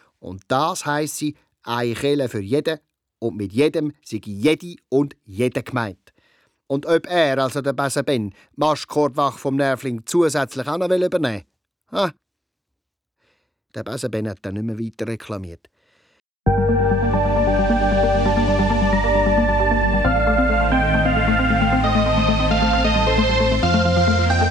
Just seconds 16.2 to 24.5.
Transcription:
16.46 G1 G3 A#3 D4 A#4 D5 G5 A5
16.57 G3
16.69 A#3 G5
16.80 G3
16.91 G3
17.02 A#3
17.13 G3 D5 A5
17.25 G3
17.36 A#3
17.47 G3 G5
17.58 G3
17.69 A#3 G5
17.81 G3 D5
17.92 G3
18.03 A#3
18.14 G3
18.25 G3 A5
18.37 A#3
18.48 G3 D5 A5
18.59 G3
18.70 A#3
18.82 G3
18.93 G3 A#5
19.04 A#3
19.15 G3
19.26 G3 A5
19.37 A#3
19.48 G3 A5
19.60 G3
19.71 A#3
19.82 G3
19.93 G3
20.04 A1 D#3 A3 C4 C5 D5 F5
20.16 A3
20.27 A3 F5
20.38 C4
20.49 A3
20.61 A3
20.72 C4 D#5 G5
20.83 A3
20.94 A3
21.05 C4 F5
21.16 A3
21.27 A3 F5
21.39 C4 G5
21.50 A3
21.61 A3
21.72 C4
21.83 A3 D#5
21.95 A3
22.06 C4 D#5 A5
22.17 A3
22.28 A3
22.40 C4
22.51 A3 F5
22.62 A3
22.73 C4
22.84 A3 D#5
22.96 G3
23.07 A4 C5
23.18 A3
23.29 G3
23.40 A3
23.51 A3
23.63 F2 F3 A#3 A#4 C5 F5
23.74 A3
23.85 F3 F5
23.96 F3
24.07 A3
24.19 F3
24.30 F3 D#5 G5
24.41 A3

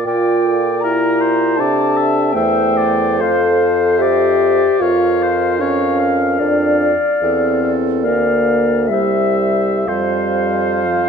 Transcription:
0.05 A#2 F4 A#4 D5 G5
0.45 A4
0.80 E4 G4 A#4 A#5
1.21 C5
1.56 C3 D4 A4 D5 A5
1.97 E5
2.33 E2 A3 C5 E5 G5
2.77 D5
3.19 F2 A4 C5 F5
3.98 G4 C5 D5 E5
4.80 F2 F4 A#4 C#5 F5
5.22 C5
5.60 C#4 C#5 F5
6.00 F5
6.39 F2 D4 D5
7.21 E2 C4 A4
7.63 A4
8.01 D2 A#3 D5 F5
8.05 A#4
8.88 C2 G3 E5
8.92 C5 E5
9.85 F2 G3 C5 F5
10.85 F3 F5

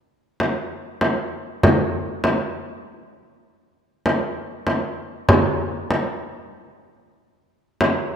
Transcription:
0.40 frame drum
1.01 frame drum
1.63 frame drum
2.24 frame drum
4.06 frame drum
4.67 frame drum
5.29 frame drum
5.91 frame drum
7.81 frame drum

